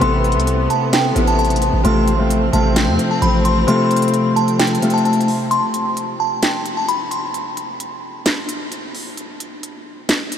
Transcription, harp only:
0.00 C3 B3 E4 A4
1.15 C3 B3 E4 A4
1.83 C3 A3 F4 A4
2.18 C3 A3 F4 A4
2.52 C3 A3 F4 A4
3.67 C3 A3 F4 A4
4.81 C3 A3 F4 A4

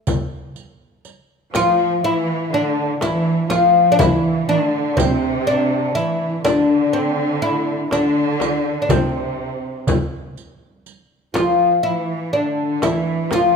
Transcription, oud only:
1.55 F4
2.04 E4
2.54 D4
3.02 E4
3.50 F4
3.92 D4
3.99 E4
4.49 D4
4.97 C4
5.47 D4
5.95 E4
6.45 D4
6.93 C4
7.42 E4
7.93 D4
8.82 D4
8.90 C4
11.34 F4
11.83 E4
12.33 D4
12.83 E4
13.33 F4

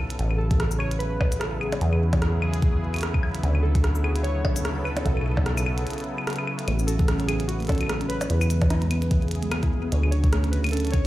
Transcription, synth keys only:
0.38 A4
0.79 C#5
0.99 B4
1.39 A4
1.60 G#4
3.63 A4
4.03 G#4
4.23 C#5
4.84 B4
5.04 A4
6.87 A4
7.27 G#4
7.48 F#4
7.68 A4
8.08 B4
10.11 C#5
10.51 B4
10.71 A4
10.92 C#5

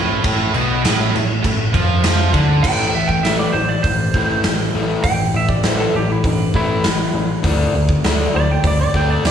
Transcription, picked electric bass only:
Already playing: A1
0.24 A1
0.55 B1
0.85 A1
1.16 A1
1.45 A1
1.74 F2
2.05 F2
2.34 D2
2.64 A1
2.95 A1
3.25 A1
3.54 A1
3.84 A1
4.14 A1
4.45 A1
4.75 A1
5.04 A1
5.34 A1
5.64 A1
5.95 A1
6.24 A1
6.54 A1
6.86 A1
7.14 A1
7.44 D2
7.74 D2
8.05 D2
8.35 D2
8.64 D2
8.94 D2
9.24 D2

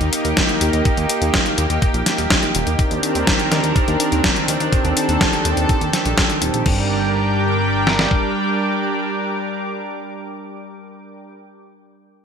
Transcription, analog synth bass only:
0.01 D#2
0.25 D#2
0.61 D#2
0.73 D#2
0.97 D#2
1.22 D#2
1.58 D#2
1.70 D#2
1.94 A#1
2.18 D#1
2.55 D#1
2.67 D#2
2.91 D#2
3.15 D#2
3.52 D#2
3.64 D#2
3.88 D#2
4.12 D#2
4.48 D#2
4.60 D#2
4.85 D#2
5.09 D#2
5.45 D#2
5.57 D#2
5.81 D#2
6.05 A#1
6.42 D#1
6.54 A#1
6.66 G1

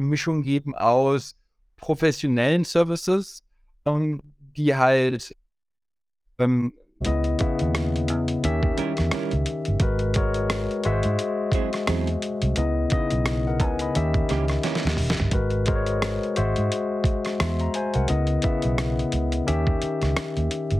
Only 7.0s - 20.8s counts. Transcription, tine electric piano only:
7.05 C#3 B3 E4 D#5
7.40 C#3 B3 E4 E5
8.43 D#3 C#4 G4 E5
9.81 G#3 F#4 A#4 B4
10.16 G#3 F#4 A#4 C#5
10.85 G#3 F#4 B4 E5
10.92 C5
12.57 C#3 B3 E4 D#5
12.91 C#3 B3 D#4 D#5
12.99 E4
13.47 A#4 F#5
13.61 B4 G#5
13.81 D#5 B5
13.95 D#3 C#4 G4 E5
15.33 G#3 F#4 A#4 B4
15.67 G#3 F#4 A#4 C5
15.76 C#5
16.36 G#3 F#4 C5 E5
17.41 E5 C6
17.61 A#5
17.75 C5 G#5
17.95 A#4 F#5
18.08 C#3 B3 E4 D#5
18.43 C#3 B3 E4 E5
19.46 D#3 C#4 G4 E5

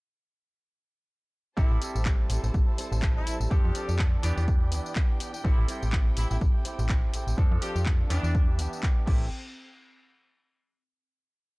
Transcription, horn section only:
1.58 E4
3.16 E4
3.51 G4
5.45 E4
6.17 E4
6.31 E4
7.62 G4
8.10 D4

